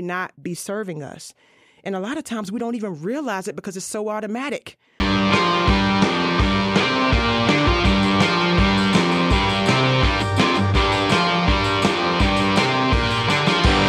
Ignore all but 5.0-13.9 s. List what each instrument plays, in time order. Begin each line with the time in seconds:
Already playing: distorted electric guitar G2 G3, transistor combo organ G4 A#4 D5
5.29 distorted electric guitar F3 F4, open hi-hat
5.34 snare
5.66 distorted electric guitar G2 G3, kick, open hi-hat
6.01 distorted electric guitar F2 F3, snare, open hi-hat
6.39 distorted electric guitar G2 G3, kick, open hi-hat
6.75 distorted electric guitar C3 C4, snare, open hi-hat
7.12 distorted electric guitar A#2 A#3, kick, open hi-hat
7.48 distorted electric guitar D3 D4, snare, open hi-hat
7.66 distorted electric guitar F3 F4, kick
7.83 distorted electric guitar G2 G3, transistor combo organ G4 A#4 D5, kick, open hi-hat, tambourine
8.03 tambourine
8.20 distorted electric guitar F3 F4, snare, open hi-hat, tambourine
8.41 tambourine
8.58 distorted electric guitar G2 G3, kick, open hi-hat
8.67 snare
8.77 tambourine
8.93 distorted electric guitar F2 F3, snare, open hi-hat, tambourine
9.12 tambourine
9.30 distorted electric guitar G2 G3, kick, open hi-hat, tambourine
9.49 tambourine
9.66 distorted electric guitar C3 C4, snare, open hi-hat, tambourine
10.02 distorted electric guitar G2 G3, kick, open hi-hat
10.20 distorted electric guitar G2, tambourine
10.36 distorted electric guitar F2 F3, snare, open hi-hat, tambourine
10.55 distorted electric guitar G2, tambourine
10.74 distorted electric guitar G2 G3, transistor combo organ G4 A#4 D5, kick, open hi-hat, tambourine
10.92 tambourine
11.09 distorted electric guitar F3 F4, snare, open hi-hat, tambourine
11.28 tambourine
11.47 distorted electric guitar G2 G3, kick, open hi-hat
11.64 tambourine
11.82 distorted electric guitar F2 F3, snare, open hi-hat, tambourine
12.20 distorted electric guitar G2 G3, kick, open hi-hat, tambourine
12.37 tambourine
12.56 distorted electric guitar C3 C4, snare, open hi-hat, tambourine
12.92 distorted electric guitar A#2 A#3, kick, open hi-hat, tambourine
13.03 snare
13.10 tambourine
13.28 distorted electric guitar D3 D4, snare, tambourine
13.46 distorted electric guitar F3 F4, snare, tambourine
13.63 distorted electric guitar G2 D3 G3, transistor combo organ G4, kick, crash
13.68 transistor combo organ A#4 D5
13.82 open hi-hat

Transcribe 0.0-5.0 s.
not be serving us. And a lot of times we don't even realize it because it's so automatic.